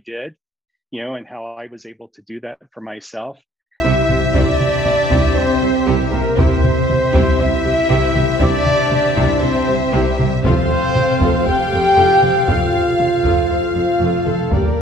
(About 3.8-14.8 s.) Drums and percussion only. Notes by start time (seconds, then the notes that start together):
4.09 taiko low-mid
4.35 taiko
4.60 taiko low-mid
4.86 taiko low-mid
5.11 taiko
6.13 taiko low-mid
6.39 taiko
6.64 taiko low-mid
6.90 taiko low-mid
7.14 taiko
8.15 taiko low-mid
8.40 taiko
8.66 taiko low-mid
8.92 taiko low-mid
9.17 taiko
10.19 taiko low-mid
10.44 taiko
10.70 taiko low-mid
10.95 taiko low-mid
11.21 taiko
12.23 taiko low-mid
12.49 taiko
12.74 taiko low-mid
13.00 taiko low-mid
13.25 taiko
14.27 taiko low-mid
14.52 taiko